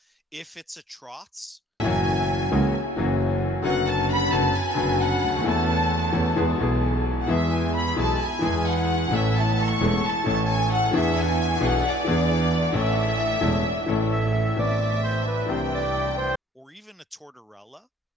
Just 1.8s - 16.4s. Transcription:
<<
  \new Staff \with { instrumentName = "Violin section" } { \time 4/4 \key a \major \tempo 4 = 132 gis''2 r2 | fis''8 a''8 b''8 a''8 gis''4 fis''4 | a''2 r4. r16. fis''32 | e''8 gis''8 b''8 a''8 gis''4 fis''4 |
e''8 a''8 cis'''4 a''8 a''16. a''32 gis''8 fis''8 | e''8 gis''4 fis''8 d''2 | e''2. r4 | \key a \minor e''2 g''2 | }
  \new Staff \with { instrumentName = "Bandoneon" } { \time 4/4 \key a \major r1 | r1 | r1 | r1 |
r1 | r1 | r2. e''4 | \key a \minor d''4 c''8 b'8 c''8 d''4 c''8 | }
  \new Staff \with { instrumentName = "Grand piano" } { \clef bass \time 4/4 \key a \major << { <fis, e fis ais cis' fis'>4. <cis, cis e ais cis' fis'>8 r8 <fis, e fis ais cis' fis'>4. | <fis, d fis b fis'>4. <fis, d fis b fis'>8 r8 <fis, d fis b fis'>4. | <e, e a cis' a'>4. <e, e a cis' a'>8 <e, e gis b gis'>8 <b,, b, e gis b gis'>4. | <e, e gis b gis'>4. <b,, b, e gis b gis'>8 r8 <e, e gis b gis'>4. |
<a,, a, e a cis' a'>4. <e,, e, e a cis' a'>8 r8 <a,, a, e a cis' a'>4. | <e, e b d' gis'>4. <b,, b, e b d' gis'>8 r8 <e, e b d' gis'>4. | <a,, a, e a cis' a'>4. <e,, e, e a cis' a'>8 r8 <a,, a, e a cis' a'>4. | \key a \minor <a,, a, e b c' a'>2 <c, c e c' d' g'>2 | } \\ { r1 | r2. r8 r32 cis,32 d,32 dis,32 | r1 | r1 |
r1 | r1 | r1 | r1 | } >> }
  \new Staff \with { instrumentName = "Double bass" } { \clef bass \time 4/4 \key a \major fis,,4. cis,8 r8 fis,,4. | fis,,4. fis,,8 r8 fis,,4 d,8 | e,4. e,8 e,8 b,,4. | e,4. b,,8 r8 e,4. |
a,,4. e,,8 r8 a,,4. | e,4. b,,8 r8 e,4. | a,,4. e,,8 r8 a,,4. | \key a \minor a,,2 c,2 | }
>>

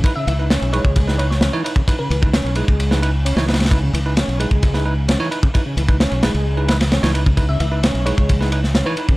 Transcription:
<<
  \new Staff \with { instrumentName = "Synth pluck" } { \time 4/4 \key cis \minor \tempo 4 = 131 r16 e''16 e''16 r8. cis''16 cis''16 r8 cis''16 cis''16 r4 | r16 b'8. r2. | r1 | r1 |
r16 e''16 e''16 r8. cis''16 cis''16 r4 r16 b'16 r8 | }
  \new Staff \with { instrumentName = "Tine electric piano" } { \time 4/4 \key cis \minor <dis' e' b'>16 r8 <dis' e' b'>16 r8 <dis' e' b'>16 r8 <dis' e' b'>16 <dis' e' b'>16 r8 <dis' e' cis''>16 <dis' e' b'>16 r16 | <dis' e' b'>16 r8 <dis' e' b'>16 r8 <dis' e' b'>16 r8 <dis' e' b'>16 <dis' e' b'>16 r8 <dis' e' cis''>16 <dis' e' b'>16 r16 | <dis' e' b'>16 r8 <dis' e' b'>16 r8 <dis' e' b'>16 r8 <dis' e' b'>16 <dis' e' b'>16 r8 <dis' e' cis''>16 <dis' e' b'>16 r16 | <dis' e' b'>16 r8 <dis' e' b'>16 r8 <dis' e' b'>16 r8 <dis' e' b'>16 <dis' e' b'>16 r8 <dis' e' cis''>16 <dis' e' b'>16 r16 |
<dis' e' b'>16 r8 <dis' e' b'>16 r8 <dis' e' b'>16 r8 <dis' e' b'>16 <dis' e' b'>16 r8 <dis' e' cis''>16 <dis' e' b'>16 r16 | }
  \new Staff \with { instrumentName = "Tonewheel organ" } { \clef bass \time 4/4 \key cis \minor r16 cis16 e16 r16 cis'8 gis4 r8 cis'16 e16 r16 cis16 | r16 cis16 e16 r16 cis'8 gis4 r8 cis'16 e16 r16 cis16 | r16 cis16 e16 r16 cis'8 gis4 r8 cis'16 e16 r16 cis16 | r16 cis16 e16 r16 cis'8 gis4 r8 cis'16 e16 r16 cis16 |
r16 cis16 e16 r16 cis'8 gis4 r8 cis'16 e16 r16 cis16 | }
  \new Staff \with { instrumentName = "Fingered electric bass" } { \clef bass \time 4/4 \key cis \minor r8 cis,8. b,,16 r16 cis,4. r8. | r8 cis,8. b,,16 r16 cis,4. cis,8.~ | cis,8 cis,8. b,,16 r16 cis,4. r8. | r8 cis,8. b,,16 r16 cis,4. cis,8.~ |
cis,8 cis,8. b,,16 r16 cis,4. r8. | }
  \new DrumStaff \with { instrumentName = "Drums" } \drummode { \time 4/4 <bd cymr>8 cymr8 <cymr sn>16 cymr16 cymr16 bd16 <bd cymr>16 sn16 cymr16 sn16 <cymr sn>8 cymr16 bd16 | <bd cymr>8 cymr16 bd16 <cymr sn>16 cymr16 cymr16 bd16 cymr16 sn16 cymr8 cymr16 sn16 <cymr sn>32 <cymr sn>32 <cymr sn>32 <cymr sn>32 | <bd cymr>8 cymr8 <cymr sn>16 cymr16 cymr16 bd16 <bd cymr>16 sn8. <cymr sn>8 cymr16 bd16 | <bd cymr>8 cymr16 bd16 <cymr sn>16 cymr16 <cymr sn>16 cymr16 r8 <cymr sn>16 <cymr sn>16 <cymr sn>16 <cymr sn>16 cymr16 bd16 |
<bd cymr>8 cymr8 <cymr sn>16 cymr16 cymr16 bd16 <bd cymr>16 sn16 cymr16 sn16 <cymr sn>8 cymr16 bd16 | }
>>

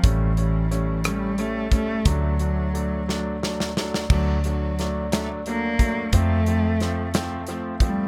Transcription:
<<
  \new Staff \with { instrumentName = "Grand piano" } { \time 6/8 \key d \phrygian \tempo 4. = 59 <g a cis'>8 <g a cis'>8 <g a cis'>8 <g a cis'>8 <g a cis'>8 <g a cis'>8 | <fis a d'>8 <fis a d'>8 <fis a d'>8 <fis a d'>8 <fis a d'>8 <fis a d'>8 | <fis a d'>8 <fis a d'>8 <fis a d'>8 <fis a d'>8 <fis a d'>8 <fis a d'>8 | <f a c'>8 <f a c'>8 <f a c'>8 <f a c'>8 <f a c'>8 <f a c'>8 | }
  \new Staff \with { instrumentName = "Cello" } { \clef bass \time 6/8 \key d \phrygian e4. g8 a8 a8 | fis2~ fis8 r8 | fis8 fis4 a8 bes4 | a2 r8 g8 | }
  \new Staff \with { instrumentName = "Fingered electric bass" } { \clef bass \time 6/8 \key d \phrygian a,,2. | d,2. | d,2. | f,2. | }
  \new DrumStaff \with { instrumentName = "Drums" } \drummode { \time 6/8 <hh bd>8 hh8 <hh ss>8 <hh ss>8 hh8 <hh bd>8 | <hh bd>8 hh8 hh8 sn8 sn16 sn16 sn16 sn16 | <cymc bd>8 hh8 <hh sn>8 <hh sn>8 hh8 <hh bd>8 | <hh bd>8 hh8 <hh sn>8 <hh sn>8 hh8 <hh bd>8 | }
>>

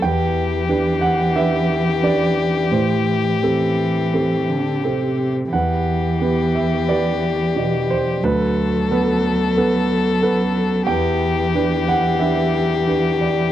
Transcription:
<<
  \new Staff \with { instrumentName = "Grand piano" } { \time 4/4 \key e \minor \tempo 4 = 89 << { g''4. fis''8 e''4 d''4 | c''2. r4 | fis''4. e''8 d''4. c''8 | b'2.~ b'8 r8 |
g''4. fis''8 e''4. d''8 | } \\ { e,4 <d' g' b'>4 <d' g' b'>4 <d' g' b'>4 | a,4 <c' g' a'>4 <c' g' a'>4 <c' g' a'>4 | e,4 <b g' b'>4 <b g' b'>4 <b, g' d''>4 | d,4 <b a' b'>4 <b a' b'>4 <b a' b'>4 |
e,4 <d' g' b'>4 <d' g' b'>4 <d' g' b'>4 | } >> }
  \new Staff \with { instrumentName = "Violin" } { \time 4/4 \key e \minor g'1~ | g'2.~ g'8 r8 | g'1 | a'1 |
g'1 | }
  \new Staff \with { instrumentName = "Cello" } { \clef bass \time 4/4 \key e \minor e1~ | e4 e4. d8 c4 | e1 | fis1 |
e1 | }
>>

